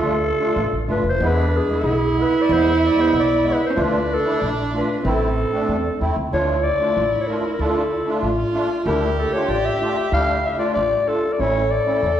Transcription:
Already playing: upright bass D2, accordion A3 D4 F4, clarinet A4
0.39 accordion A3 D4 F4
0.56 upright bass A1
0.72 upright bass A1
0.87 upright bass G#1, accordion A3 D4 F4, clarinet B4
1.04 upright bass F1
1.09 clarinet C5
1.20 upright bass E2, accordion G#3 B3 E4, viola D4
1.26 clarinet B4
1.57 clarinet G#4
1.68 accordion G#3 B3 E4
1.84 upright bass B1, viola E4
2.16 accordion G#3 B3 E4
2.22 clarinet B4
2.42 clarinet D5
2.48 upright bass E2, accordion G#3 B3 E4
2.53 clarinet C5
2.79 clarinet E5
2.86 clarinet D5
2.96 accordion G#3 B3 E4
3.01 clarinet C5
3.13 upright bass B1
3.19 clarinet D5
3.44 accordion G#3 B3 E4
3.49 clarinet B4
3.66 clarinet C5
3.71 viola C#4
3.75 upright bass D2, accordion A3 D4 F4, viola D4
3.80 clarinet B4
4.14 clarinet A4
4.25 accordion A3 D4 E4
4.42 upright bass A#1
4.73 accordion A3 D4 F4
4.78 clarinet B4
5.04 upright bass A1, accordion A3 C4 E4, viola C4
5.10 clarinet A4
5.53 accordion A3 C4 D4
5.69 upright bass E2
6.01 upright bass E2, accordion A3 C4 E4
6.16 upright bass D2
6.32 upright bass D2, accordion A3 D4 F4, viola E4, clarinet C#5
6.63 clarinet D5
6.80 accordion A3 D4 F4
6.97 upright bass A1
7.20 clarinet C#5
7.28 accordion A3 D4 F4, clarinet A#4
7.53 clarinet A#4
7.59 upright bass D2, accordion A3 D4 F4, clarinet A4
8.07 accordion A3 D4 F4
8.21 upright bass A1, viola F4
8.54 accordion A3 D4 F4
8.85 upright bass D2, accordion A3 D4 E4, viola G4, clarinet A#4
9.19 clarinet A4
9.33 accordion A3 D4 F4, clarinet C#5
9.48 upright bass A1, clarinet D5
9.65 clarinet E5
9.80 accordion A3 D4 F4
10.12 upright bass D2, accordion A3 D4 E4, clarinet F5
10.45 clarinet E5 F5
10.51 clarinet E5
10.58 accordion A3 D4 F4, clarinet D5
10.74 upright bass A1, clarinet D5
11.06 accordion A3 D4 F4, clarinet A4
11.33 clarinet D5
11.39 upright bass A1, accordion A3 C#4 E4, viola A4, clarinet C#5
11.71 clarinet D5
11.85 accordion A3 C#4 E4
12.03 upright bass E2

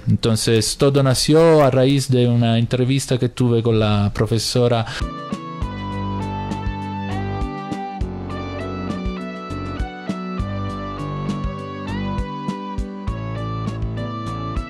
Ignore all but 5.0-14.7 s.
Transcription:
Already playing: transistor combo organ C#3 E4 A4 B4, clean electric guitar E3 C#4
5.01 clean electric guitar B3, lead electric guitar D5, kick, closed hi-hat
5.17 snare
5.31 clean electric guitar E3, lead electric guitar C#5, snare, closed hi-hat
5.61 picked electric bass G1, clean electric guitar G2, transistor combo organ B3 D4 G4, lead electric guitar B4, kick, closed hi-hat
5.77 snare
5.91 clean electric guitar G2, closed hi-hat
6.20 clean electric guitar D3, lead electric guitar A4, closed hi-hat
6.50 clean electric guitar G3, lead electric guitar A4, snare, closed hi-hat
6.66 kick
6.81 clean electric guitar B3, closed hi-hat
7.10 picked electric bass G1, clean electric guitar D4, lead electric guitar G4, closed hi-hat
7.41 clean electric guitar B3, kick, closed hi-hat
7.57 snare
7.71 clean electric guitar G3, snare, closed hi-hat
8.00 picked electric bass F#1, clean electric guitar F#3, transistor combo organ F#4 A4, kick, closed hi-hat
8.30 clean electric guitar F#3, lead electric guitar D5, closed hi-hat
8.60 clean electric guitar B3, lead electric guitar E5, closed hi-hat
8.89 clean electric guitar F#3, lead electric guitar D5, snare, closed hi-hat
9.05 kick, snare
9.18 clean electric guitar B3, lead electric guitar E5, closed hi-hat
9.35 snare
9.50 picked electric bass F#1, clean electric guitar D4, closed hi-hat
9.65 snare
9.77 clean electric guitar B3, lead electric guitar F#5, kick, closed hi-hat
10.07 clean electric guitar F#3, lead electric guitar E5, snare, closed hi-hat
10.38 picked electric bass G1, clean electric guitar G2, lead electric guitar D5, kick, closed hi-hat
10.42 transistor combo organ G4 B4
10.69 clean electric guitar G2, closed hi-hat
10.98 clean electric guitar D3, lead electric guitar C#5, closed hi-hat
11.27 clean electric guitar G3, lead electric guitar C#5, snare, closed hi-hat
11.44 kick
11.58 clean electric guitar B3, closed hi-hat
11.87 picked electric bass G1, clean electric guitar D4, lead electric guitar B4, closed hi-hat
12.18 clean electric guitar B3, kick, closed hi-hat
12.48 clean electric guitar G3, snare, closed hi-hat
12.78 clean electric guitar B3, kick, closed hi-hat
13.07 picked electric bass A1, clean electric guitar A2, transistor combo organ C#3 E4 A4, lead electric guitar C#5, kick, closed hi-hat
13.36 clean electric guitar E3, lead electric guitar D5, closed hi-hat
13.66 clean electric guitar E3, lead electric guitar C#5, snare, closed hi-hat
13.82 kick
13.97 clean electric guitar B3, lead electric guitar D5, closed hi-hat
14.26 picked electric bass A1, clean electric guitar C#4, closed hi-hat
14.56 clean electric guitar B3, lead electric guitar E5, kick, closed hi-hat

